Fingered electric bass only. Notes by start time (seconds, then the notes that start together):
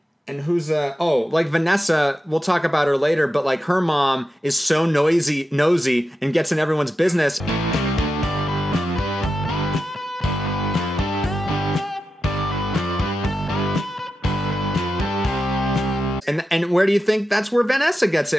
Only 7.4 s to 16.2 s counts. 7.49 A1
7.74 C2
7.98 D2
8.23 G1
8.74 F2
8.98 G2
9.24 G1
9.49 G1
10.24 G1
10.74 F2
10.99 G2
11.24 G1
11.49 G1
12.24 G1
12.74 F2
12.99 G2
13.25 G1
13.50 G1
14.25 G1
14.74 F2
15.00 G2
15.25 C2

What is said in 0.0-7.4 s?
and who's uh oh like Vanessa we'll talk about her later but like her mom is so noisy nosy and gets in everyone's business.